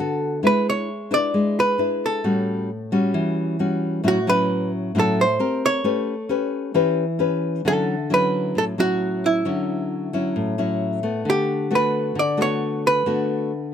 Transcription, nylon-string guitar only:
0.00 0.42 D3 medium
0.00 0.40 B3 medium
0.00 0.40 F#4 medium
0.00 0.41 A4 medium
0.43 1.31 G#3 medium
0.43 0.88 D4 soft
0.43 0.89 E4 soft
0.43 0.89 B4 soft
1.11 1.75 D4 medium
1.11 1.76 E4 medium
1.11 1.76 B4 medium
1.34 2.22 G#3 medium
1.78 2.20 D4 soft
1.78 2.21 E4 soft
1.78 2.21 B4 medium
2.24 3.12 A2 medium
2.24 2.69 G3 medium
2.24 2.69 C#4 medium
2.24 2.69 F#4 medium
2.92 3.56 G3 medium
2.92 3.56 C#4 medium
2.92 3.56 F#4 medium
3.14 4.02 E3 medium
3.59 4.01 G3 soft
3.59 4.01 C#4 soft
3.59 4.01 F#4 medium
4.04 4.92 A2 medium
4.04 4.17 F#3 soft
4.04 4.18 C#4 medium
4.04 4.18 E4 medium
4.27 4.91 F#3 medium
4.27 4.91 C#4 medium
4.27 4.92 E4 medium
4.95 5.38 A2 medium
4.95 5.24 F#3 medium
4.95 5.24 C#4 medium
4.95 5.24 E4 medium
5.39 5.81 C4 soft
5.39 5.81 G4 medium
5.39 5.81 A#4 medium
5.84 6.72 A3 medium
5.84 6.13 C#4 soft
5.84 6.14 G4 soft
5.84 6.14 B4 medium
6.29 6.71 C#4 medium
6.29 6.71 G4 soft
6.29 6.72 B4 medium
6.74 7.63 E3 medium
6.74 7.04 C#4 medium
6.74 7.04 G4 medium
6.74 7.04 B4 medium
7.19 7.61 C#4 medium
7.19 7.61 G4 medium
7.19 7.61 B4 medium
7.65 8.53 D3 medium
7.65 7.94 F#3 medium
7.65 7.94 C#4 medium
7.65 7.95 E4 medium
8.10 8.74 F#3 medium
8.10 8.74 C#4 medium
8.10 8.74 E4 medium
8.55 9.43 A2 medium
8.78 9.42 F#3 medium
8.78 9.42 C#4 medium
8.78 9.42 E4 medium
9.45 10.33 D3 medium
9.45 10.09 F#3 soft
9.45 10.09 C#4 medium
9.45 10.09 E4 medium
10.13 10.54 F#3 medium
10.13 10.55 C#4 medium
10.13 10.55 E4 medium
10.36 11.23 A2 medium
10.58 10.99 F#3 medium
10.58 11.00 C#4 medium
10.58 11.00 E4 medium
11.03 11.67 A3 medium
11.03 11.67 B3 medium
11.25 12.13 D3 medium
11.71 12.15 A3 medium
11.71 12.15 B3 medium
11.71 12.16 F#4 medium
12.15 13.03 D3 medium
12.37 13.02 A3 medium
12.37 13.02 B3 medium
12.37 13.02 F#4 medium
13.06 13.73 D3 medium
13.06 13.51 A3 medium
13.06 13.51 B3 soft
13.06 13.51 F#4 medium

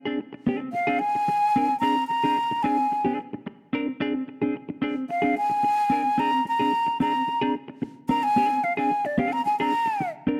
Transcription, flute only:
0.73 1.01 F5 medium
0.99 1.79 G#5 loud
1.80 2.07 A#5 loud
2.07 2.64 A#5 loud
2.63 3.18 G#5 medium
5.10 5.35 F5 medium
5.38 6.21 G#5 loud
6.19 6.46 A#5 loud
6.48 6.98 A#5 loud
7.01 7.52 A#5 medium
8.09 8.25 A#5 loud
8.23 8.65 G#5 loud
8.64 8.77 F5 loud
8.77 9.07 G#5 medium
9.06 9.20 D5 medium
9.18 9.34 F5 medium
9.32 9.45 A#5 loud
9.45 9.58 G#5 medium
9.60 10.10 A#5 loud

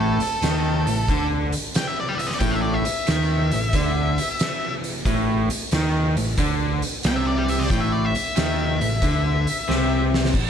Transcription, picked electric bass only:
0.00 0.17 A1 medium
0.21 muted picked electric bass stroke soft
0.42 0.84 D#2 medium
0.87 1.07 A1 medium
1.09 1.50 D2 medium
2.40 2.82 A1 loud
2.88 muted picked electric bass stroke soft
3.09 3.49 D#2 medium
3.53 3.73 A1 medium
3.74 4.15 D2 medium
5.05 5.47 A1 medium
5.51 muted picked electric bass stroke soft
5.72 6.14 D#2 medium
6.17 6.37 A1 medium
6.38 6.79 D2 medium
7.05 7.67 C2 medium
7.70 8.12 A1 medium
8.16 muted picked electric bass stroke soft
8.38 8.78 D#2 medium
8.82 9.01 A1 medium
9.02 9.43 D2 medium
9.69 10.31 C2 medium
10.34 10.49 A1 medium

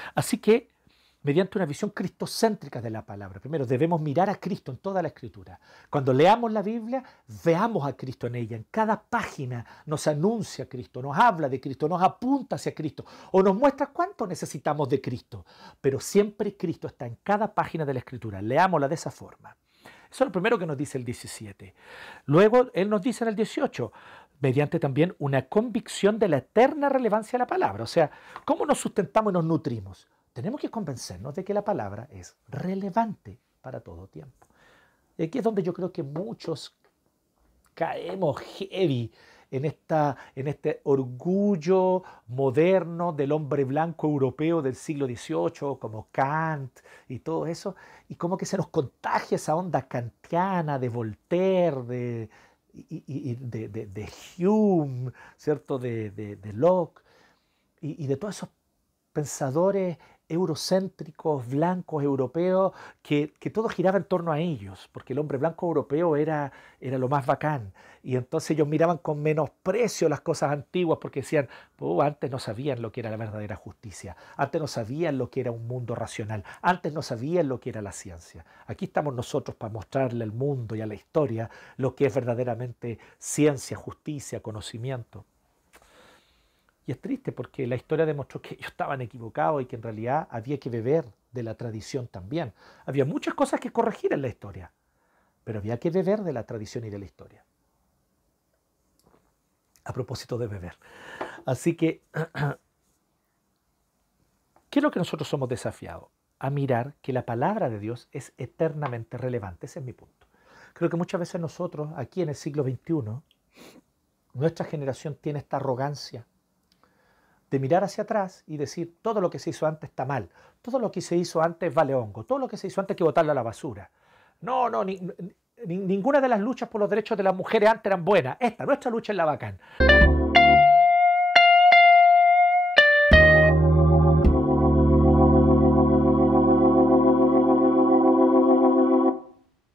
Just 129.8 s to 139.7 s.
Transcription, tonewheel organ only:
129.80 129.98 C4 medium
129.80 129.99 E4 medium
129.80 129.98 F#4 medium
130.01 130.54 C4 medium
130.01 130.54 E4 medium
130.01 130.55 F#4 medium
133.13 134.23 C#4 medium
133.13 134.24 F4 medium
133.13 134.23 G4 medium
134.25 139.09 C4 medium
134.25 139.09 E4 medium
134.25 139.09 F#4 medium

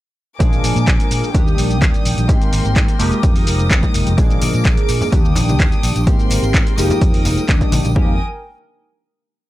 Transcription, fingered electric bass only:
0.40 0.60 A#1 loud
0.64 0.74 A#2 medium
0.76 0.85 A#2 loud
0.87 0.98 A#1 loud
1.11 1.21 A#2 medium
1.34 1.54 D#2 medium
1.58 1.82 A#1 medium
1.82 1.92 D#2 medium
2.05 2.16 A#1 loud
2.17 2.27 A#1 medium
2.29 2.49 G#2 loud
2.53 2.63 G#1 medium
2.65 2.74 G#1 loud
2.76 2.86 G#2 loud
3.00 3.10 F1 medium
3.23 3.43 F2 medium
3.47 3.72 F1 medium
3.71 3.81 F2 medium
3.95 4.05 F1 medium
4.07 4.16 F1 medium
4.18 4.38 A#1 loud
4.42 4.52 A#2 medium
4.54 4.63 A#2 loud
4.65 4.76 A#1 loud
4.89 4.99 A#2 loud
5.12 5.32 D#2 medium
5.36 5.60 A#1 medium
5.60 5.70 D#2 medium
5.83 5.94 A#1 loud
5.96 6.05 A#1 medium
6.07 6.27 G#2 loud
6.30 6.41 G#1 medium
6.43 6.52 G#1 loud
6.54 6.64 G#2 loud
6.78 6.88 F1 loud
7.01 7.21 F2 medium
7.25 7.35 F1 medium
7.37 muted fingered electric bass stroke soft
7.49 7.59 D#2 medium
7.72 7.83 A#1 medium
7.85 7.94 A#1 medium
7.96 8.18 F2 medium

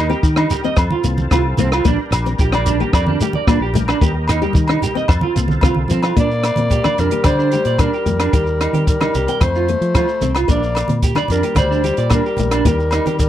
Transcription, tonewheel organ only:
0.00 0.77 D#4 medium
0.00 0.77 G4 medium
0.00 0.74 A#4 medium
0.78 1.84 C4 medium
0.78 1.85 F4 medium
0.78 1.85 A4 medium
1.85 3.99 D4 medium
1.85 3.99 G4 medium
1.85 5.06 A#4 medium
4.04 5.09 D#4 medium
4.04 5.09 G4 medium
5.09 6.17 C4 medium
5.09 6.16 F4 medium
5.09 6.16 A4 medium

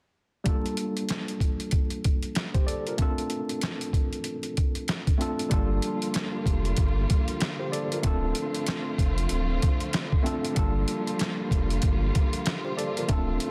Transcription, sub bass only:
5.52 5.80 G1 loud
6.46 6.74 F1 loud
6.78 7.06 G1 medium
8.04 8.32 D1 loud
8.99 9.27 F1 medium
9.31 9.59 D1 loud
10.57 10.85 G1 loud
11.51 11.79 F1 loud
11.83 12.11 G1 loud
13.10 13.38 D1 loud

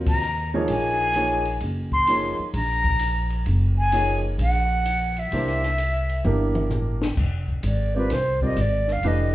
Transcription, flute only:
0.09 0.51 A#5 loud
0.70 1.58 G#5 loud
1.93 2.36 C6 loud
2.55 3.43 A#5 loud
3.78 4.21 G#5 loud
4.42 5.21 F#5 loud
5.19 6.72 E5 loud
7.67 7.95 D5 medium
7.97 8.14 B4 medium
8.13 8.43 C5 medium
8.45 8.63 D#5 medium
8.61 8.94 D5 medium
8.92 9.09 F5 medium
9.08 9.34 D#5 medium

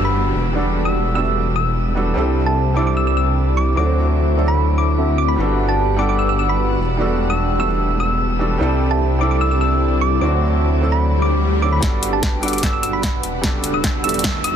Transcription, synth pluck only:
0.05 0.19 B5 medium
0.85 1.00 E6 medium
1.15 1.30 E6 medium
1.56 2.12 E6 medium
2.46 2.61 A5 medium
2.77 2.83 D6 medium
2.87 2.93 D6 medium
2.97 3.03 E6 medium
3.07 3.13 E6 medium
3.17 3.25 E6 medium
3.57 3.72 D6 medium
3.77 4.18 D6 medium
4.48 4.63 B5 medium
4.78 4.93 D6 medium
5.18 5.26 D6 medium
5.28 5.42 B5 medium
5.69 5.83 A5 medium
5.99 6.05 D6 medium
6.09 6.15 D6 medium
6.19 6.25 E6 medium
6.29 6.35 E6 medium
6.39 6.47 E6 medium
6.49 6.64 B5 medium
7.30 7.44 E6 medium
7.60 7.75 E6 medium
8.00 8.56 E6 medium
8.91 9.05 A5 medium
9.21 9.27 D6 medium
9.31 9.37 D6 medium
9.41 9.47 E6 medium
9.51 9.58 E6 medium
9.61 9.69 E6 medium
10.01 10.16 D6 medium
10.21 10.62 D6 medium
10.92 11.07 B5 medium
11.22 11.37 D6 medium
11.62 11.71 D6 medium
11.73 11.83 B5 medium
12.13 12.28 A5 medium
12.43 12.49 D6 medium
12.53 12.59 D6 medium
12.63 12.70 E6 medium
12.73 12.80 E6 medium
12.83 12.91 E6 medium
12.93 13.08 B5 medium
13.74 13.89 E6 medium
14.04 14.19 E6 medium
14.44 14.55 E6 medium

